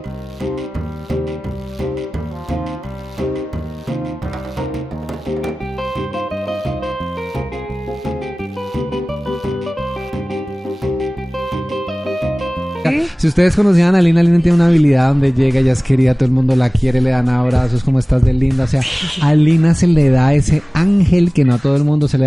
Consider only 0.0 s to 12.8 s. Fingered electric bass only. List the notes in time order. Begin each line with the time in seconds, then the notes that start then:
0.05 C2
0.75 D#2
1.10 D#2
1.45 C2
2.14 D#2
2.49 D#2
2.85 C2
3.53 D#2
3.88 D#2
4.22 C2
4.92 D#2
5.27 D#2
5.61 C2
5.96 G2
6.31 G2
6.65 C2
7.00 F2
7.35 C2
7.69 C2
8.04 D2
8.39 G2
8.74 D2
9.09 D2
9.44 G2
9.78 C2
10.13 G2
10.47 G2
10.82 C2
11.17 C2
11.52 G2
11.87 G2
12.22 C2
12.56 F2